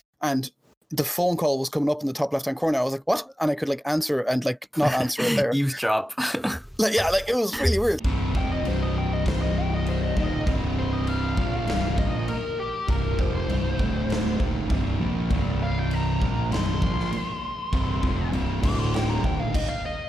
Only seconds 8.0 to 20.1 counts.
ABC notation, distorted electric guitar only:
X:1
M:4/4
L:1/8
Q:1/4=99
K:Cm
V:1 name="Distorted electric guitar" clef=bass
[C,,G,,C,] [F,,C,F,] [C,,G,,C,]4- [C,,G,,C,] [E,,B,,E,] | [C,,G,,C,]3 [B,,F,B,] [C,,G,,C,] [B,,F,B,] z2 | [C,,G,,C,] [F,,C,F,] [C,,G,,C,] [D,,=A,,D,]2 [E,,B,,E,] [C,,G,,C,] [B,,F,B,] | [C,,G,,C,]3 [B,,F,B,] [C,,G,,C,] [B,,F,B,] z2 |
[C,,G,,C,] [F,,C,F,] [C,,G,,C,] [D,,=A,,D,]2 [E,,B,,E,] z2 |]